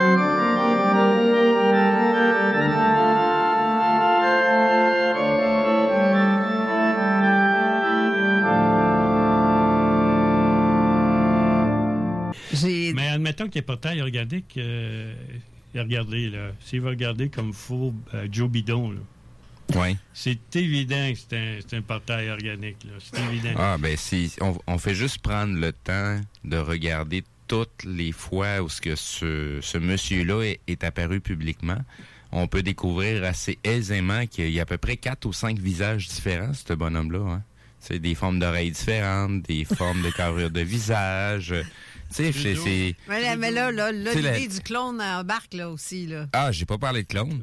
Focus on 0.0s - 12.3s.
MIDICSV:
0, 0, Header, 1, 2, 480
1, 0, Start_track
1, 0, Key_signature, -1, "minor"
1, 0, Tempo, 782269
1, 102, Time_signature, 3, 2, 24, 8
1, 1062, Tempo, 814111
1, 2022, Tempo, 862069
1, 2502, Tempo, 921659
1, 2982, Tempo, 998336
1, 3462, Tempo, 1084991
1, 3942, Tempo, 1200000
1, 4422, Tempo, 1237113
1, 5934, End_track
2, 0, Start_track
2, 0, Title_t, "Pipe organ"
2, 0, Program_c, 0, 19
2, 0, Note_on_c, 0, 54, 53
2, 0, Note_on_c, 0, 72, 73
2, 84, Note_off_c, 0, 54, 0
2, 88, Note_off_c, 0, 72, 0
2, 103, Note_on_c, 0, 38, 63
2, 103, Note_on_c, 0, 50, 58
2, 103, Note_on_c, 0, 74, 99
2, 204, Note_off_c, 0, 38, 0
2, 204, Note_off_c, 0, 50, 0
2, 228, Note_on_c, 0, 58, 53
2, 331, Note_off_c, 0, 58, 0
2, 344, Note_on_c, 0, 67, 56
2, 345, Note_on_c, 0, 58, 48
2, 444, Note_off_c, 0, 58, 0
2, 444, Note_off_c, 0, 67, 0
2, 461, Note_on_c, 0, 55, 52
2, 565, Note_off_c, 0, 74, 0
2, 577, Note_on_c, 0, 70, 95
2, 674, Note_off_c, 0, 55, 0
2, 699, Note_on_c, 0, 58, 59
2, 806, Note_off_c, 0, 58, 0
2, 818, Note_on_c, 0, 58, 54
2, 818, Note_on_c, 0, 67, 57
2, 921, Note_off_c, 0, 67, 0
2, 922, Note_off_c, 0, 58, 0
2, 938, Note_on_c, 0, 55, 43
2, 1046, Note_off_c, 0, 70, 0
2, 1060, Note_on_c, 0, 69, 94
2, 1153, Note_off_c, 0, 55, 0
2, 1177, Note_on_c, 0, 58, 57
2, 1283, Note_off_c, 0, 58, 0
2, 1296, Note_on_c, 0, 58, 60
2, 1298, Note_on_c, 0, 67, 58
2, 1397, Note_off_c, 0, 58, 0
2, 1398, Note_off_c, 0, 67, 0
2, 1415, Note_on_c, 0, 55, 59
2, 1516, Note_off_c, 0, 55, 0
2, 1520, Note_off_c, 0, 69, 0
2, 1532, Note_on_c, 0, 38, 70
2, 1532, Note_on_c, 0, 50, 71
2, 1532, Note_on_c, 0, 69, 102
2, 1569, Note_off_c, 0, 69, 0
2, 1574, Note_on_c, 0, 70, 88
2, 1610, Note_off_c, 0, 70, 0
2, 1617, Note_on_c, 0, 69, 99
2, 1635, Note_off_c, 0, 38, 0
2, 1635, Note_off_c, 0, 50, 0
2, 1660, Note_on_c, 0, 57, 61
2, 1766, Note_off_c, 0, 57, 0
2, 1779, Note_on_c, 0, 57, 54
2, 1779, Note_on_c, 0, 65, 61
2, 1882, Note_off_c, 0, 57, 0
2, 1882, Note_off_c, 0, 65, 0
2, 1901, Note_on_c, 0, 65, 50
2, 2115, Note_off_c, 0, 65, 0
2, 2143, Note_on_c, 0, 57, 60
2, 2248, Note_off_c, 0, 57, 0
2, 2259, Note_on_c, 0, 57, 57
2, 2259, Note_on_c, 0, 65, 53
2, 2361, Note_off_c, 0, 57, 0
2, 2361, Note_off_c, 0, 65, 0
2, 2377, Note_on_c, 0, 65, 49
2, 2479, Note_off_c, 0, 69, 0
2, 2500, Note_on_c, 0, 72, 97
2, 2594, Note_off_c, 0, 65, 0
2, 2621, Note_on_c, 0, 57, 54
2, 2727, Note_off_c, 0, 57, 0
2, 2742, Note_on_c, 0, 57, 53
2, 2743, Note_on_c, 0, 65, 59
2, 2844, Note_off_c, 0, 57, 0
2, 2844, Note_off_c, 0, 65, 0
2, 2863, Note_on_c, 0, 65, 58
2, 2966, Note_off_c, 0, 65, 0
2, 2967, Note_off_c, 0, 72, 0
2, 2984, Note_on_c, 0, 38, 63
2, 2984, Note_on_c, 0, 50, 67
2, 2985, Note_on_c, 0, 73, 79
2, 3081, Note_off_c, 0, 50, 0
2, 3082, Note_off_c, 0, 38, 0
2, 3100, Note_on_c, 0, 57, 54
2, 3205, Note_off_c, 0, 57, 0
2, 3218, Note_on_c, 0, 57, 52
2, 3219, Note_on_c, 0, 64, 49
2, 3321, Note_off_c, 0, 57, 0
2, 3321, Note_off_c, 0, 64, 0
2, 3339, Note_on_c, 0, 55, 51
2, 3449, Note_off_c, 0, 73, 0
2, 3463, Note_on_c, 0, 69, 92
2, 3555, Note_off_c, 0, 55, 0
2, 3579, Note_on_c, 0, 57, 52
2, 3685, Note_off_c, 0, 57, 0
2, 3697, Note_on_c, 0, 64, 49
2, 3699, Note_on_c, 0, 57, 43
2, 3800, Note_off_c, 0, 64, 0
2, 3801, Note_off_c, 0, 57, 0
2, 3819, Note_on_c, 0, 55, 41
2, 3928, Note_off_c, 0, 69, 0
2, 3942, Note_on_c, 0, 67, 65
2, 4033, Note_off_c, 0, 55, 0
2, 4058, Note_on_c, 0, 57, 39
2, 4165, Note_off_c, 0, 57, 0
2, 4179, Note_on_c, 0, 57, 41
2, 4179, Note_on_c, 0, 64, 47
2, 4282, Note_off_c, 0, 57, 0
2, 4282, Note_off_c, 0, 64, 0
2, 4299, Note_on_c, 0, 55, 41
2, 4404, Note_off_c, 0, 55, 0
2, 4408, Note_off_c, 0, 67, 0
2, 4422, Note_on_c, 0, 38, 50
2, 4423, Note_on_c, 0, 26, 54
2, 4423, Note_on_c, 0, 45, 49
2, 4423, Note_on_c, 0, 53, 40
2, 4423, Note_on_c, 0, 57, 46
2, 4424, Note_on_c, 0, 62, 53
2, 5663, Note_off_c, 0, 38, 0
2, 5664, Note_off_c, 0, 26, 0
2, 5664, Note_off_c, 0, 45, 0
2, 5664, Note_off_c, 0, 53, 0
2, 5665, Note_off_c, 0, 57, 0
2, 5666, Note_off_c, 0, 62, 0
2, 5934, End_track
0, 0, End_of_file